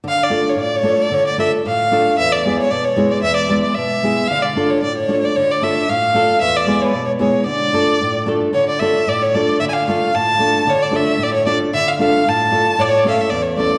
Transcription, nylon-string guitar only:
\new Staff \with { instrumentName = "Nylon-string guitar" } { \time 2/4 \tempo 4 = 113 << { r8 <a d' f' a'>8 r8 <a d' f' a'>8 | r8 <a d' f' a'>8 r8 <a d' f' a'>8 | r8 <gis b e' gis'>8 r8 <gis b e' gis'>8 | r8 <gis b e' gis'>8 r8 <gis b e' gis'>8 |
r8 <a d' f' a'>8 r8 <a d' f' a'>8 | r8 <a d' f' a'>8 r8 <a d' f' a'>8 | r8 <gis b e' gis'>8 r8 <gis b e' gis'>8 | r8 <a d' f' a'>8 r8 <a d' f' a'>8 |
r8 <a d' f' a'>8 r8 <a d' f' a'>8 | r8 <a d' f' a'>8 r8 <a d' f' a'>8 | r8 <a d' f' a'>8 r8 <a d' f' a'>8 | r8 <a d' f' a'>8 r8 <a d' f' a'>8 |
r8 <a cis' e' a'>8 r8 <a cis' e' a'>8 | } \\ { d4 a,4 | d4 a,4 | e,4 b,4 | e,4 b,4 |
d4 a,4 | d4 a,4 | e,4 b,4 | d4 a,4 |
d4 a,4 | d4 a,4 | d4 a,4 | d4 a,4 |
a,4 e,4 | } >> }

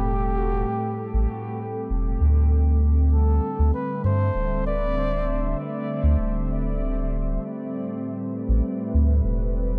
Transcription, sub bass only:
\new Staff \with { instrumentName = "Sub bass" } { \clef bass \time 4/4 \key a \minor \tempo 4 = 98 e,,4 r8. a,,16 r4 e,,8 d,8~ | d,4. r16 d,16 r8 g,8 d,,4~ | d,,4 r8. d,16 d,,2 | r4. r16 a,,16 r8 d,8 e,,4 | }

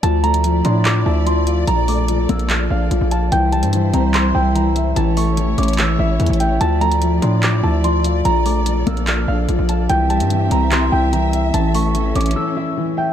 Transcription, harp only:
\new Staff \with { instrumentName = "Harp" } { \time 4/4 \key d \minor \tempo 4 = 146 a''8 bes''8 r8 c'''8 d'''8 a''8 c'''4 | bes''8 d'''8 r8 e'''8 f'''8 f''4 a''8 | g''8 a''8 r8 bes''8 c'''8 g''8 bes''4 | a''8 cis'''8 r8 d'''8 e'''8 e''4 g''8 |
a''8 bes''8 r8 c'''8 d'''8 a''8 c'''4 | bes''8 d'''8 r8 e'''8 f'''8 f''4 a''8 | g''8 a''8 r8 bes''8 c'''8 g''8 bes''4 | a''8 cis'''8 r8 d'''8 e'''8 e''4 g''8 | }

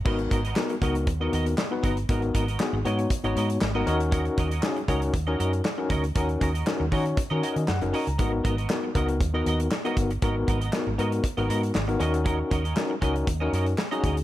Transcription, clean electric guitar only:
\new Staff \with { instrumentName = "Clean electric guitar" } { \time 4/4 \key gis \minor \tempo 4 = 118 <b fis' ais' dis''>16 r16 <b fis' ais' dis''>16 <b fis' ais' dis''>16 r8 <b fis' ais' dis''>16 r8 <b fis' ais' dis''>16 <b fis' ais' dis''>16 r8. <b fis' ais' dis''>16 r16 | <b fis' ais' dis''>16 r16 <b fis' ais' dis''>16 <b fis' ais' dis''>16 r8 <b fis' ais' dis''>16 r8 <b fis' ais' dis''>16 <b fis' ais' dis''>16 r8 <b fis' ais' dis''>16 <cis' fis' ais' dis''>16 r16 | <cis' fis' ais' dis''>16 r16 <cis' fis' ais' dis''>16 <cis' fis' ais' dis''>16 r8 <cis' fis' ais' dis''>16 r8 <cis' fis' ais' dis''>16 <cis' fis' ais' dis''>16 r8. <cis' fis' ais' dis''>16 r16 | <cis' fis' ais' dis''>16 r16 <cis' fis' ais' dis''>16 <cis' fis' ais' dis''>16 r8 <cis' fis' ais' dis''>16 r8 <cis' fis' ais' dis''>16 <cis' fis' ais' dis''>16 r8. <cis' fis' ais' dis''>16 r16 |
<b fis' ais' dis''>16 r16 <b fis' ais' dis''>16 <b fis' ais' dis''>16 r8 <b fis' ais' dis''>16 r8 <b fis' ais' dis''>16 <b fis' ais' dis''>16 r8 <b fis' ais' dis''>16 r8 | <b fis' ais' dis''>16 r16 <b fis' ais' dis''>16 <b fis' ais' dis''>16 r8 <b fis' ais' dis''>16 r8 <b fis' ais' dis''>16 <b fis' ais' dis''>16 r8. <cis' fis' ais' dis''>16 r16 | <cis' fis' ais' dis''>16 r16 <cis' fis' ais' dis''>16 <cis' fis' ais' dis''>16 r8 <cis' fis' ais' dis''>16 r8 <cis' fis' ais' dis''>16 <cis' fis' ais' dis''>16 r8 <cis' fis' ais' dis''>16 <cis' fis' ais' dis''>16 r16 | }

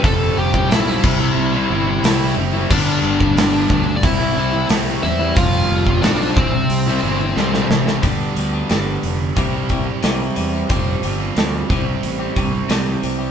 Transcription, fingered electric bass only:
\new Staff \with { instrumentName = "Fingered electric bass" } { \clef bass \time 4/4 \key c \major \tempo 4 = 90 f,,8 f,,8 b,,8 c,8 c,8 g,,8 c,8 fis,,8 | g,,8 g,,8 g,,8 d,8 c,8 c,8 c,8 e,8 | f,,8 f,,8 b,,8 c,8 c,8 g,,8 c,8 a,,8 | g,,8 d,8 g,,8 f,,8 c,4 c,8 e,8 |
f,,8 g,,8 d,8 c,8 a,,8 c,8 c,8 c,8 | }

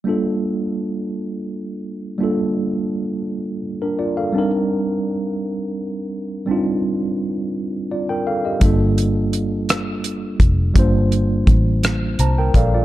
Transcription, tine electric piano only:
\new Staff \with { instrumentName = "Tine electric piano" } { \time 6/8 \key g \minor \tempo 4. = 56 << { r2. | r2 r16 <d' bes'>16 <f' d''>16 <a' f''>16~ | <a' f''>16 r2 r8. | r2 <f' d''>16 <bes' g''>16 <a' f''>16 <g' ees''>16~ |
<g' ees''>16 r2 r8. | r2 <c'' a'' bes''>16 <bes' g''>16 <a' d'' f''>16 <f' d''>16 | } \\ { <g bes d' f' a'>2. | <g bes d' f' a'>2. | <g c' d' ees' bes'>2. | <g c' d' ees' f'>2. |
<g bes d' f' a'>2. | <g bes d' f' c''>2. | } >> }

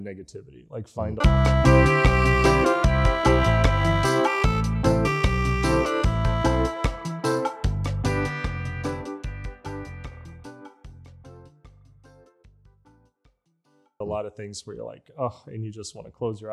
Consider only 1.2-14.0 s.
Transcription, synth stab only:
\new Staff \with { instrumentName = "Synth stab" } { \time 4/4 \key c \major \tempo 4 = 75 r8 <c' e' g' c''>16 r8. <c' e' g' c''>16 <g' c''>16 r16 <g' c''>16 <c' e' g' c''>16 r8. <c' e' g' c''>16 <g' c''>16 | r8 <c' e' a' c''>16 r8. <c' e' a' c''>16 <a' c''>16 r16 <a' c''>16 <c' e' a' c''>16 r8. <c' e' a' c''>16 r16 | r8 <b d' g' b'>16 r8. <b d' g' b'>16 <g' b'>16 r16 <g' b'>16 <b d' g' b'>16 r8. <b d' g' b'>16 <g' b'>16 | r8 <c' f' a' c''>16 r8. <c' f' a' c''>16 <a' c''>16 r16 <g' b'>16 <b d' g' b'>16 r8. <b d' g' b'>16 r16 | }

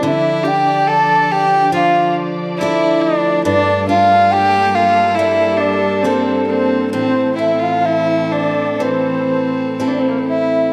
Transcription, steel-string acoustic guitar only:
\new Staff \with { instrumentName = "Steel-string acoustic guitar" } { \time 4/4 \key d \minor \tempo 4 = 69 d8 d'4. f4 <a d' e'>4 | g,8 d'4. g4 <bes d' a'>4 | a,8 e'4. e4 <c' e' a'>4 | }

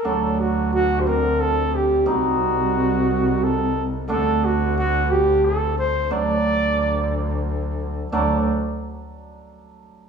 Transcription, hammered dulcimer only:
\new Staff \with { instrumentName = "Hammered dulcimer" } { \time 3/4 \tempo 4 = 89 <fis a d'>4. <d c'>4. | <g c' ees'>2. | <d a d'>2. | <fis a d'>2. |
<fis a d'>8 r2 r8 | }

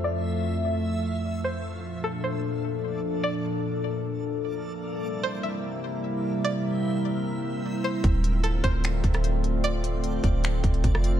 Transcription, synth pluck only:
\new Staff \with { instrumentName = "Synth pluck" } { \time 4/4 \key d \minor \tempo 4 = 150 d''2.~ d''8 c''8 | r4 a'8 c''4. r4 | d''1 | r4 c''8 e''4. r4 |
d''2.~ d''8 c''8 | r4 a'8 c''4. r4 | d''1 | }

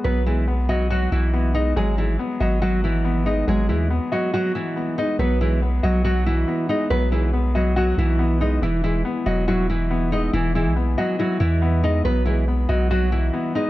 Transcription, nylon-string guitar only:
\new Staff \with { instrumentName = "Nylon-string guitar" } { \time 4/4 \key b \major \tempo 4 = 140 <b b'>8 <e e'>8 r8 <fis fis'>8 <fis fis'>8 <e e'>4 <dis' dis''>8 | <gis gis'>8 <e e'>8 r8 <fis fis'>8 <fis fis'>8 <e e'>4 <dis' dis''>8 | <gis gis'>8 <e e'>8 r8 <fis fis'>8 <fis fis'>8 <e e'>4 <dis' dis''>8 | <b b'>8 <e e'>8 r8 <fis fis'>8 <fis fis'>8 <e e'>4 <dis' dis''>8 |
<b b'>8 <e e'>8 r8 <fis fis'>8 <fis fis'>8 <e e'>4 <dis' dis''>8 | <e e'>8 <e e'>8 r8 <fis fis'>8 <fis fis'>8 <e e'>4 <dis' dis''>8 | <e e'>8 <e e'>8 r8 <fis fis'>8 <fis fis'>8 <e e'>4 <dis' dis''>8 | <b b'>8 <e e'>8 r8 <fis fis'>8 <fis fis'>8 <e e'>4 <dis' dis''>8 | }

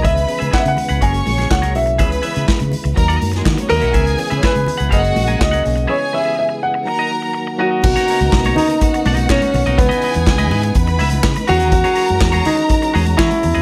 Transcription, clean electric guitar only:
\new Staff \with { instrumentName = "Clean electric guitar" } { \time 4/4 \key cis \dorian \tempo 4 = 123 <gis' b' e''>8 r16 <gis' b' e''>16 <gis' b' e''>8 r16 <gis' b' fis''>16 <cis' gis' ais'>8 r16 <cis' gis' cis''>16 r16 <cis' gis' ais'>8 r16 | <gis' b' e''>8 <gis' b' e''>16 <gis' b' e''>16 r4 r16 <fis' ais' dis''>8 r8. <fis' ais' dis''>16 <fis' ais' dis''>16 | <gis' b' e''>8 r16 <gis' b' e''>16 <gis' b' e''>8 r16 <gis' b' fis''>16 <gis' ais' fis''>8 r16 <gis' ais' gis''>16 r16 <gis' ais' fis''>8 r16 | <gis' b' e''>8 <gis' b' e''>16 <gis' b' e''>16 r4 r16 <fis' ais' dis''>8 r8. <fis' ais' dis''>16 <fis' ais' dis''>16 |
r16 <dis' ais' cis''>16 <dis' ais' cis''>16 r8 <dis' ais' cis''>16 <dis' ais' cis''>16 r8. <dis' ais' dis''>8 <dis' ais' cis''>8 r16 <dis' ais' dis''>16 | r16 <e' b' dis''>16 <e' b' dis''>16 r8 <e' b' dis''>16 <e' b' dis''>16 r8. <e' b' e''>8 r8 <fis' gis' cis''>16 <fis' gis' dis''>16 | r16 <fis' gis' cis''>16 <fis' gis' cis''>16 r8 <fis' gis' cis''>16 <fis' gis' cis''>16 r8. <fis' gis' dis''>8 <fis' gis' cis''>8 r16 <fis' gis' dis''>16 | }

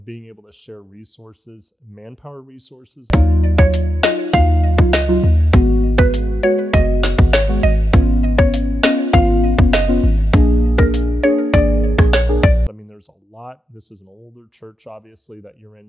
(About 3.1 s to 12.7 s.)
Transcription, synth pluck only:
\new Staff \with { instrumentName = "Synth pluck" } { \time 4/4 \key ees \minor \tempo 4 = 100 r8. des''16 r8 ees''16 r16 f''8. r16 ees''8. r16 | r8. ces''16 r8 des''16 r16 ees''8. r16 des''16 r16 ees''16 r16 | r8. des''16 r8 ees''16 r16 f''8. r16 ees''8. r16 | r8. bes'16 r8 des''16 r16 d''8. r16 des''16 r16 d''16 r16 | }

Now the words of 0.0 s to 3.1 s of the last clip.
being able to share resources, manpower resources.